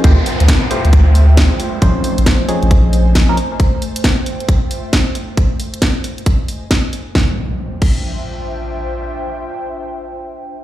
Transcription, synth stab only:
0.04 A3 E4 F4 G4 C5
0.71 A3 E4 F4 G4 C5
1.82 F3 C4 C#4 D#4 C5
2.49 F3 C4 C#4 D#4 G#4
3.29 F3 C4 C#4 D#4 A#4

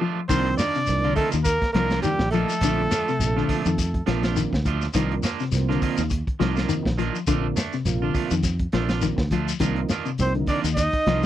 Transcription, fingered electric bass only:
0.30 C2
0.89 C2
1.34 D#2
1.75 C2
2.19 A#1
2.61 A#1
3.19 A#1
3.49 muted fingered electric bass stroke
3.66 F2
4.08 A#1
4.53 D2
4.95 C2
5.52 C2
5.98 D#2
6.41 C2
6.86 A#1
7.28 A#1
7.85 A#1
8.31 F2
8.74 A#1
9.18 D2
9.60 C2
10.19 C2
10.64 D#2
11.07 C2

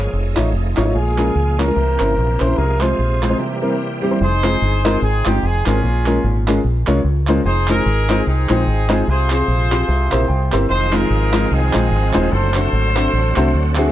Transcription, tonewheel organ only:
Already playing: F3 G#3 A#3 G#4
0.13 A3 D#4
0.95 G#3 A#3
1.76 E3 A#3 C4 G4
2.57 C3 F3 G#3 F4 G#4
3.39 E3 G3 A#3 C4 G4
10.69 D#3 F3 G#3 C4 F4
12.31 D3 F#3 A3 F#4

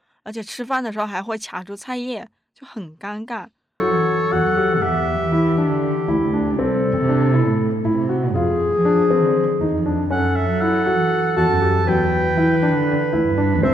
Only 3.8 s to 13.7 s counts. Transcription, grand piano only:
3.81 F#4
4.32 F#4
4.57 G4
4.82 F#5
5.32 E4
5.58 D4
6.08 E4
6.33 D4
6.59 C4
7.09 D4
7.34 E4
7.85 E4
8.09 F#4
8.35 F4
8.85 D4
9.10 C4
9.61 D#4
9.86 D4
10.10 C#4
10.62 E4
10.86 F#4
11.37 F#4
11.62 G4
11.87 F#3
12.37 E4
12.63 D4
13.13 E4
13.38 D4
13.63 C4

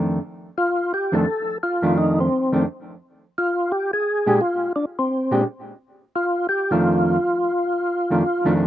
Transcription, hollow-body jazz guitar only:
Already playing: F2 D#3 A3 D4
1.12 F2 D#3 A3 D4
1.82 F2 D#3 A3 D4
2.53 F2 D#3 A3 D4
4.26 A#2 G#3 D4 G4
5.31 A#2 G#3 D4 G4
6.71 F2 D#3 A3 D4
8.10 F2 D#3 A3 D4
8.45 F2 D#3 A3 D4

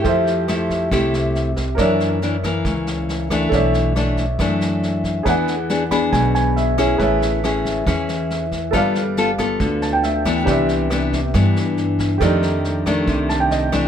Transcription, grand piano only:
0.02 G4 A4 C5
0.08 E5
1.75 A#4 C#5 D5
1.81 E5
3.49 A4 C#5
3.53 D5 E5
5.23 G#4 B4 D5
5.29 F#5
5.91 B5
6.12 G#5
6.35 G#5
6.56 E5
6.78 C#5
6.96 G#4 B4 C#5
7.02 E5
8.71 A4 B4
8.75 D5 F5
9.82 A5
9.93 G5
10.03 E5
10.44 G4 B4 D5
10.50 E5
12.18 G4 A4
12.22 D#4 D5
13.29 A5
13.40 G5
13.51 D#5

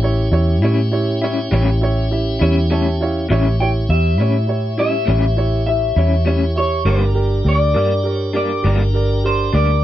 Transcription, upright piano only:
0.03 E4 G4 C#5
0.31 E4 G4 C#5
0.62 E4 G4 C#5
0.92 E4 G4 C#5
1.22 E4 G4 C#5
1.51 E4 G4 C#5
1.81 E4 G4 C#5
2.11 E4 G4 E5
2.40 E4 G4 C#5
2.71 E4 G4 C#5 A5
3.01 E4 G4 C#5 F5
3.30 E4 G4 C#5
3.60 E4 G4 C#5
3.90 E4 G4 E5
4.19 E4 G4 C#5
4.47 E4 G4 C#5
4.78 E4 G4 C#5
5.07 E4 G4 C#5
5.37 E4 G4 C#5
5.67 E4 G4 E5
5.96 E4 G4 C#5
6.25 E4 G4 C#5
6.56 E4 G4 C#5
6.85 G4 A#4 D5
7.14 G4 A#4 D5
7.44 G4 A#4 D5
7.74 G4 A#4 D5
8.03 G4 A#4 D5
8.34 G4 A#4 D5
8.63 G4 A#4 D5
8.94 G4 A#4 D5
9.24 G4 A#4 D5
9.53 G4 A#4 D5

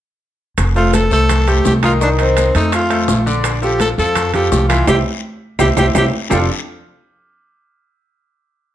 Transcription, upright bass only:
0.58 F1
1.11 C2
1.65 C2
2.55 F2
3.08 A#1
3.98 F2
4.52 C2
4.88 C2
5.59 C2
5.77 C2
5.95 C2
6.31 F1

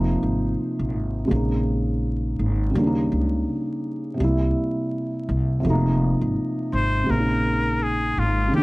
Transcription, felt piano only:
Already playing: C3 F3 A#3 D#4
1.25 C#3 G#3
1.30 A#3 C4
1.35 D#4
2.71 C#3 G3
2.77 A#3 D4
2.87 D#4
4.14 C3 G3
4.20 A#3 E4
5.60 C3 F3
5.66 A3 D#4
5.73 A#3
7.04 C#3 G#3
7.08 A#3 C4
7.13 C#4
7.20 D#4
8.48 C#3 D#3
8.55 A#3 D4

